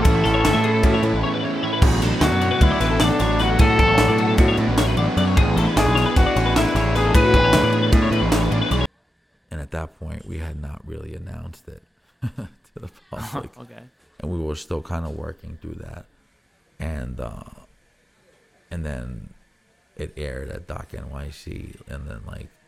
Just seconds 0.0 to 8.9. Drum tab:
CC |---------|x--------|---------|---------|
RD |xxxxxx---|-xxxxxxxx|xxxxxxxxx|xxxxxxxxx|
SD |-oo------|-oo--oooo|--o---o--|--ooo-ooo|
BD |o---o----|o---o----|oo--o----|o---o----|

CC |---------|
RD |xxxxxxxxx|
SD |--o---o--|
BD |oo--o----|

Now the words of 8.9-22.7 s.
and at that point, we had not really announced it to the public Okay. and we were still kind of working through that and uh and then it aired at Doc NYC and then like